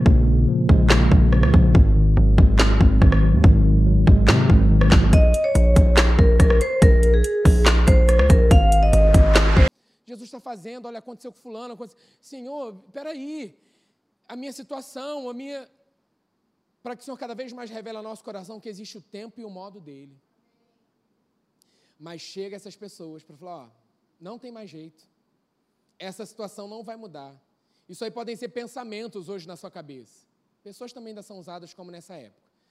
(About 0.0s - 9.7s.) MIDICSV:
0, 0, Header, 1, 6, 480
1, 0, Start_track
1, 0, Tempo, 422535
1, 68, Time_signature, 4, 2, 24, 8
1, 10995, End_track
2, 0, Start_track
2, 0, Title_t, "Vibraphone"
2, 0, Program_c, 0, 11
2, 5833, Note_on_c, 0, 75, 96
2, 6169, Note_off_c, 0, 75, 0
2, 6181, Note_on_c, 0, 73, 90
2, 6748, Note_off_c, 0, 73, 0
2, 7027, Note_on_c, 0, 70, 69
2, 7230, Note_off_c, 0, 70, 0
2, 7267, Note_on_c, 0, 70, 79
2, 7470, Note_off_c, 0, 70, 0
2, 7515, Note_on_c, 0, 72, 86
2, 7714, Note_off_c, 0, 72, 0
2, 7754, Note_on_c, 0, 70, 103
2, 8089, Note_off_c, 0, 70, 0
2, 8108, Note_on_c, 0, 68, 78
2, 8672, Note_off_c, 0, 68, 0
2, 8940, Note_on_c, 0, 72, 83
2, 9395, Note_off_c, 0, 72, 0
2, 9429, Note_on_c, 0, 70, 79
2, 9631, Note_off_c, 0, 70, 0
2, 9675, Note_on_c, 0, 77, 108
2, 10010, Note_off_c, 0, 77, 0
2, 10028, Note_on_c, 0, 75, 93
2, 10592, Note_off_c, 0, 75, 0
2, 10866, Note_on_c, 0, 72, 79
2, 10995, Note_off_c, 0, 72, 0
2, 10995, End_track
3, 0, Start_track
3, 0, Title_t, "Tine electric piano"
3, 0, Program_c, 1, 4
3, 0, Control_c, 1, 64, 127
3, 0, Note_on_c, 1, 46, 74
3, 0, Note_on_c, 1, 49, 90
3, 0, Note_on_c, 1, 53, 73
3, 0, Note_on_c, 1, 56, 97
3, 0, Note_on_c, 1, 58, 90
3, 67, Note_off_c, 1, 46, 0
3, 67, Note_on_c, 1, 46, 92
3, 292, Note_off_c, 1, 49, 0
3, 306, Note_on_c, 1, 49, 72
3, 307, Note_off_c, 1, 58, 0
3, 534, Note_off_c, 1, 53, 0
3, 548, Note_on_c, 1, 53, 79
3, 787, Note_off_c, 1, 56, 0
3, 787, Note_on_c, 1, 56, 99
3, 1028, Note_on_c, 1, 58, 85
3, 1251, Note_off_c, 1, 46, 0
3, 1264, Note_on_c, 1, 46, 75
3, 1491, Note_off_c, 1, 49, 0
3, 1505, Note_on_c, 1, 49, 98
3, 1733, Note_off_c, 1, 53, 0
3, 1747, Note_on_c, 1, 53, 84
3, 1986, Note_off_c, 1, 46, 0
3, 1986, Note_off_c, 1, 49, 0
3, 1987, Note_off_c, 1, 53, 0
3, 1987, Note_off_c, 1, 56, 0
3, 1988, Note_off_c, 1, 58, 0
3, 1988, Note_on_c, 1, 44, 91
3, 2000, Control_c, 1, 64, 0
3, 2194, Control_c, 1, 64, 127
3, 2228, Note_on_c, 1, 51, 79
3, 2468, Note_on_c, 1, 54, 73
3, 2706, Note_on_c, 1, 56, 90
3, 2948, Note_on_c, 1, 60, 87
3, 3171, Note_off_c, 1, 44, 0
3, 3185, Note_on_c, 1, 44, 68
3, 3411, Note_off_c, 1, 51, 0
3, 3425, Note_on_c, 1, 51, 89
3, 3653, Note_off_c, 1, 54, 0
3, 3666, Note_on_c, 1, 54, 83
3, 3894, Note_off_c, 1, 44, 0
3, 3907, Note_off_c, 1, 56, 0
3, 3908, Note_on_c, 1, 44, 91
3, 4135, Note_off_c, 1, 51, 0
3, 4148, Note_off_c, 1, 60, 0
3, 4149, Note_on_c, 1, 51, 80
3, 4373, Note_off_c, 1, 54, 0
3, 4387, Note_on_c, 1, 54, 83
3, 4628, Note_on_c, 1, 56, 91
3, 4868, Note_on_c, 1, 60, 87
3, 5093, Note_off_c, 1, 44, 0
3, 5107, Note_on_c, 1, 44, 70
3, 5334, Note_off_c, 1, 51, 0
3, 5348, Note_on_c, 1, 51, 87
3, 5574, Note_off_c, 1, 54, 0
3, 5588, Note_on_c, 1, 54, 79
3, 5827, Note_off_c, 1, 44, 0
3, 5828, Note_off_c, 1, 51, 0
3, 5828, Note_off_c, 1, 54, 0
3, 5828, Note_off_c, 1, 56, 0
3, 5828, Note_off_c, 1, 60, 0
3, 5844, Control_c, 1, 64, 0
3, 6078, Control_c, 1, 64, 127
3, 9679, Control_c, 1, 64, 0
3, 10995, End_track
4, 0, Start_track
4, 0, Title_t, "808-style bass"
4, 0, Program_c, 2, 38
4, 67, Note_on_c, 2, 34, 110
4, 528, Note_off_c, 2, 34, 0
4, 787, Note_on_c, 2, 34, 107
4, 1248, Note_off_c, 2, 34, 0
4, 1267, Note_on_c, 2, 34, 104
4, 1626, Note_on_c, 2, 37, 98
4, 1643, Note_off_c, 2, 34, 0
4, 1741, Note_off_c, 2, 37, 0
4, 1747, Note_on_c, 2, 34, 107
4, 1978, Note_off_c, 2, 34, 0
4, 1987, Note_on_c, 2, 32, 115
4, 2448, Note_off_c, 2, 32, 0
4, 2466, Note_on_c, 2, 32, 105
4, 2697, Note_off_c, 2, 32, 0
4, 2707, Note_on_c, 2, 32, 107
4, 3168, Note_off_c, 2, 32, 0
4, 3188, Note_on_c, 2, 32, 103
4, 3418, Note_off_c, 2, 32, 0
4, 3427, Note_on_c, 2, 32, 108
4, 3787, Note_on_c, 2, 39, 100
4, 3804, Note_off_c, 2, 32, 0
4, 3901, Note_off_c, 2, 39, 0
4, 3908, Note_on_c, 2, 32, 112
4, 4599, Note_off_c, 2, 32, 0
4, 4627, Note_on_c, 2, 32, 107
4, 4868, Note_on_c, 2, 48, 99
4, 4885, Note_off_c, 2, 32, 0
4, 5096, Note_off_c, 2, 48, 0
4, 5108, Note_on_c, 2, 32, 107
4, 5569, Note_off_c, 2, 32, 0
4, 5588, Note_on_c, 2, 32, 102
4, 5818, Note_off_c, 2, 32, 0
4, 5828, Note_on_c, 2, 34, 115
4, 6058, Note_off_c, 2, 34, 0
4, 6307, Note_on_c, 2, 34, 105
4, 6538, Note_off_c, 2, 34, 0
4, 6547, Note_on_c, 2, 34, 106
4, 7008, Note_off_c, 2, 34, 0
4, 7029, Note_on_c, 2, 34, 100
4, 7259, Note_off_c, 2, 34, 0
4, 7267, Note_on_c, 2, 34, 107
4, 7498, Note_off_c, 2, 34, 0
4, 7747, Note_on_c, 2, 34, 116
4, 8208, Note_off_c, 2, 34, 0
4, 8467, Note_on_c, 2, 34, 105
4, 8928, Note_off_c, 2, 34, 0
4, 8949, Note_on_c, 2, 34, 108
4, 9307, Note_on_c, 2, 37, 103
4, 9324, Note_off_c, 2, 34, 0
4, 9421, Note_off_c, 2, 37, 0
4, 9427, Note_on_c, 2, 34, 105
4, 9658, Note_off_c, 2, 34, 0
4, 9667, Note_on_c, 2, 32, 114
4, 10128, Note_off_c, 2, 32, 0
4, 10147, Note_on_c, 2, 32, 103
4, 10378, Note_off_c, 2, 32, 0
4, 10387, Note_on_c, 2, 32, 105
4, 10848, Note_off_c, 2, 32, 0
4, 10868, Note_on_c, 2, 32, 105
4, 10995, Note_off_c, 2, 32, 0
4, 10995, End_track
5, 0, Start_track
5, 0, Title_t, "Riser"
5, 0, Program_c, 3, 103
5, 9667, Note_on_c, 3, 60, 84
5, 10995, Note_off_c, 3, 60, 0
5, 10995, End_track
6, 0, Start_track
6, 0, Title_t, "Drums"
6, 67, Note_on_c, 9, 36, 113
6, 180, Note_off_c, 9, 36, 0
6, 786, Note_on_c, 9, 36, 83
6, 900, Note_off_c, 9, 36, 0
6, 1024, Note_on_c, 9, 39, 96
6, 1026, Note_on_c, 9, 38, 125
6, 1137, Note_off_c, 9, 39, 0
6, 1140, Note_off_c, 9, 38, 0
6, 1268, Note_on_c, 9, 36, 84
6, 1381, Note_off_c, 9, 36, 0
6, 1506, Note_on_c, 9, 37, 67
6, 1620, Note_off_c, 9, 37, 0
6, 1627, Note_on_c, 9, 37, 94
6, 1740, Note_off_c, 9, 37, 0
6, 1747, Note_on_c, 9, 36, 97
6, 1860, Note_off_c, 9, 36, 0
6, 1987, Note_on_c, 9, 36, 110
6, 2100, Note_off_c, 9, 36, 0
6, 2707, Note_on_c, 9, 36, 89
6, 2820, Note_off_c, 9, 36, 0
6, 2945, Note_on_c, 9, 39, 101
6, 2948, Note_on_c, 9, 38, 122
6, 3058, Note_off_c, 9, 39, 0
6, 3061, Note_off_c, 9, 38, 0
6, 3188, Note_on_c, 9, 36, 83
6, 3302, Note_off_c, 9, 36, 0
6, 3427, Note_on_c, 9, 36, 91
6, 3427, Note_on_c, 9, 37, 66
6, 3540, Note_off_c, 9, 37, 0
6, 3541, Note_off_c, 9, 36, 0
6, 3548, Note_on_c, 9, 37, 93
6, 3661, Note_off_c, 9, 37, 0
6, 3908, Note_on_c, 9, 36, 115
6, 4021, Note_off_c, 9, 36, 0
6, 4627, Note_on_c, 9, 36, 87
6, 4741, Note_off_c, 9, 36, 0
6, 4865, Note_on_c, 9, 39, 96
6, 4868, Note_on_c, 9, 38, 122
6, 4978, Note_off_c, 9, 39, 0
6, 4981, Note_off_c, 9, 38, 0
6, 5109, Note_on_c, 9, 36, 81
6, 5222, Note_off_c, 9, 36, 0
6, 5468, Note_on_c, 9, 37, 94
6, 5582, Note_off_c, 9, 37, 0
6, 5584, Note_on_c, 9, 39, 78
6, 5587, Note_on_c, 9, 38, 99
6, 5588, Note_on_c, 9, 36, 97
6, 5698, Note_off_c, 9, 39, 0
6, 5701, Note_off_c, 9, 36, 0
6, 5701, Note_off_c, 9, 38, 0
6, 5828, Note_on_c, 9, 36, 115
6, 5828, Note_on_c, 9, 42, 83
6, 5941, Note_off_c, 9, 36, 0
6, 5942, Note_off_c, 9, 42, 0
6, 6068, Note_on_c, 9, 42, 73
6, 6182, Note_off_c, 9, 42, 0
6, 6308, Note_on_c, 9, 42, 71
6, 6421, Note_off_c, 9, 42, 0
6, 6547, Note_on_c, 9, 36, 88
6, 6547, Note_on_c, 9, 42, 86
6, 6661, Note_off_c, 9, 36, 0
6, 6661, Note_off_c, 9, 42, 0
6, 6785, Note_on_c, 9, 39, 97
6, 6787, Note_on_c, 9, 42, 82
6, 6788, Note_on_c, 9, 38, 124
6, 6898, Note_off_c, 9, 39, 0
6, 6901, Note_off_c, 9, 38, 0
6, 6901, Note_off_c, 9, 42, 0
6, 7029, Note_on_c, 9, 36, 82
6, 7142, Note_off_c, 9, 36, 0
6, 7267, Note_on_c, 9, 36, 91
6, 7267, Note_on_c, 9, 37, 68
6, 7268, Note_on_c, 9, 42, 78
6, 7381, Note_off_c, 9, 36, 0
6, 7381, Note_off_c, 9, 37, 0
6, 7381, Note_off_c, 9, 42, 0
6, 7388, Note_on_c, 9, 37, 94
6, 7501, Note_off_c, 9, 37, 0
6, 7507, Note_on_c, 9, 42, 70
6, 7621, Note_off_c, 9, 42, 0
6, 7747, Note_on_c, 9, 36, 116
6, 7748, Note_on_c, 9, 42, 83
6, 7861, Note_off_c, 9, 36, 0
6, 7861, Note_off_c, 9, 42, 0
6, 7987, Note_on_c, 9, 42, 71
6, 8101, Note_off_c, 9, 42, 0
6, 8228, Note_on_c, 9, 42, 80
6, 8341, Note_off_c, 9, 42, 0
6, 8467, Note_on_c, 9, 36, 87
6, 8467, Note_on_c, 9, 46, 64
6, 8580, Note_off_c, 9, 36, 0
6, 8581, Note_off_c, 9, 46, 0
6, 8704, Note_on_c, 9, 39, 95
6, 8707, Note_on_c, 9, 38, 123
6, 8707, Note_on_c, 9, 42, 83
6, 8818, Note_off_c, 9, 39, 0
6, 8820, Note_off_c, 9, 42, 0
6, 8821, Note_off_c, 9, 38, 0
6, 8947, Note_on_c, 9, 42, 86
6, 8948, Note_on_c, 9, 36, 87
6, 9061, Note_off_c, 9, 42, 0
6, 9062, Note_off_c, 9, 36, 0
6, 9187, Note_on_c, 9, 37, 69
6, 9187, Note_on_c, 9, 42, 80
6, 9301, Note_off_c, 9, 37, 0
6, 9301, Note_off_c, 9, 42, 0
6, 9307, Note_on_c, 9, 37, 99
6, 9421, Note_off_c, 9, 37, 0
6, 9427, Note_on_c, 9, 36, 97
6, 9427, Note_on_c, 9, 42, 72
6, 9541, Note_off_c, 9, 36, 0
6, 9541, Note_off_c, 9, 42, 0
6, 9667, Note_on_c, 9, 36, 110
6, 9667, Note_on_c, 9, 42, 83
6, 9781, Note_off_c, 9, 36, 0
6, 9781, Note_off_c, 9, 42, 0
6, 9907, Note_on_c, 9, 42, 73
6, 10021, Note_off_c, 9, 42, 0
6, 10147, Note_on_c, 9, 42, 77
6, 10261, Note_off_c, 9, 42, 0
6, 10387, Note_on_c, 9, 36, 87
6, 10388, Note_on_c, 9, 42, 88
6, 10500, Note_off_c, 9, 36, 0
6, 10501, Note_off_c, 9, 42, 0
6, 10625, Note_on_c, 9, 39, 99
6, 10627, Note_on_c, 9, 42, 81
6, 10628, Note_on_c, 9, 38, 121
6, 10738, Note_off_c, 9, 39, 0
6, 10741, Note_off_c, 9, 38, 0
6, 10741, Note_off_c, 9, 42, 0
6, 10868, Note_on_c, 9, 36, 84
6, 10982, Note_off_c, 9, 36, 0
6, 10995, End_track
0, 0, End_of_file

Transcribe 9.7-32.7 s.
Jesus está fazendo, olha, aconteceu com fulano, aconteceu. Senhor, peraí, a minha situação, a minha. Para que o Senhor cada vez mais revele ao nosso coração que existe o tempo e o modo dele. Mas chega essas pessoas para falar: ó, não tem mais jeito. Essa situação não vai mudar. Isso aí podem ser pensamentos hoje na sua cabeça. Pessoas também ainda são usadas como nessa época.